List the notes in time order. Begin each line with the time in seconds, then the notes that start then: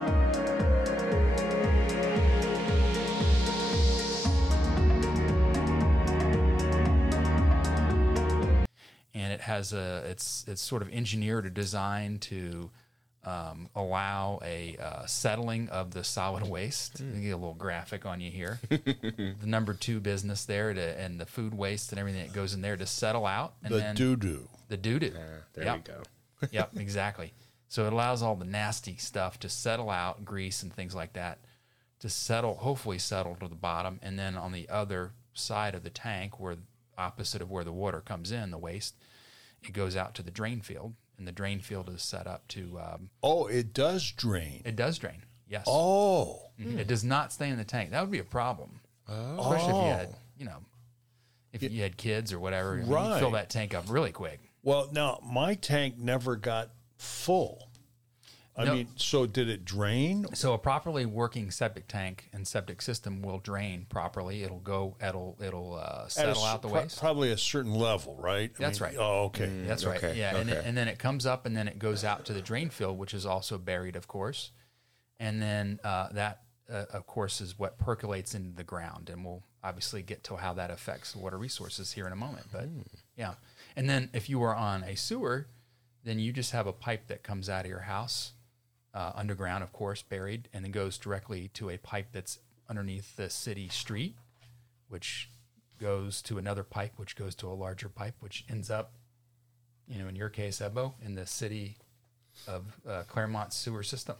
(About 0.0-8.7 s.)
Already playing: D#4 A#4, riser
0.06 C#2 C#3 F3 G#3 F4 A#4 D#5, kick, closed hi-hat
0.33 C#5, closed hi-hat
0.47 closed hi-hat
0.59 A#4 C5, kick, closed hi-hat
0.86 C#5, closed hi-hat
0.97 A#4, closed hi-hat
1.12 G#4 A#4, kick, closed hi-hat
1.38 C#5, closed hi-hat
1.51 closed hi-hat
1.64 A#4, kick, closed hi-hat
1.89 C#5, closed hi-hat
2.03 closed hi-hat
2.16 A#4, kick, closed hi-hat
2.42 A#4, closed hi-hat
2.55 closed hi-hat
2.68 A#4, kick, closed hi-hat
2.94 A#4, closed hi-hat
3.08 closed hi-hat
3.20 A#4, kick, closed hi-hat
3.46 A#4, closed hi-hat
3.60 closed hi-hat
3.73 A#4, kick, closed hi-hat
3.99 A#4, closed hi-hat
4.12 closed hi-hat
4.24 D#2 C#3 F#3 A#3 C#4 D#4 F#4, kick, closed hi-hat, crash, sub drop, low woodblock
4.51 D#4, closed hi-hat
4.64 closed hi-hat
4.77 F#4, kick, closed hi-hat
4.90 low woodblock
5.03 A#4, closed hi-hat
5.16 closed hi-hat
5.28 C#5, kick, closed hi-hat
5.54 C#4, closed hi-hat, low woodblock
5.67 closed hi-hat
5.81 D#4, kick, closed hi-hat
6.07 F#4, closed hi-hat
6.20 closed hi-hat, low woodblock
6.33 A#4, kick, closed hi-hat
6.59 C#5, closed hi-hat
6.72 closed hi-hat
6.85 C#4, kick, closed hi-hat, low woodblock
7.12 D#4, closed hi-hat
7.25 closed hi-hat
7.38 C#4, kick, closed hi-hat
7.51 low woodblock
7.64 D#4, closed hi-hat
7.77 closed hi-hat
7.90 F#4, kick, closed hi-hat
8.15 A#4, closed hi-hat, low woodblock
8.30 closed hi-hat
8.42 F2 C3 F3 G#3 F4 C5, kick, closed hi-hat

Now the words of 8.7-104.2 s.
and it has a. It's it's sort of engineered or designed to um, allow a uh, settling of the solid waste. Let me Get a little graphic on you here. the number two business there, to, and the food waste and everything that goes in there to settle out, and The doo doo. the doo doo. there Yep. we go. yep, exactly. So it allows all the nasty stuff to settle out, grease and things like that, to settle, hopefully settle to the bottom. And then on the other side of the tank, where opposite of where the water comes in, the waste, it goes out to the drain field. And the drain field is set up to, um, Oh, it does drain. it does drain. Yes. Oh, Mhm. It does not stay in the tank. That would be a problem. Especially if you had, you know, if you had kids or whatever, you Right. fill that tank up really quick. Well, now my tank never got full. I No. mean, so did it drain? So a properly working septic tank and septic system will drain properly. It'll go. It'll it'll uh, At a settle out the pro- waste. Probably a certain level, right? I That's mean, right. Oh, okay. That's right. okay, Yeah, and, it, and then it comes up, and then it goes out to the drain field, which is also buried, of course. And then uh, that, uh, of course, is what percolates into the ground, and we'll obviously get to how that affects water resources here in a moment. But yeah, and then if you are on a sewer, then you just have a pipe that comes out of your house, uh, underground, of course, buried, and it goes directly to a pipe that's underneath the city street, which goes to another pipe, which goes to a larger pipe, which ends up you know, in your case, Ebo, in the city of uh, Clermont sewer system.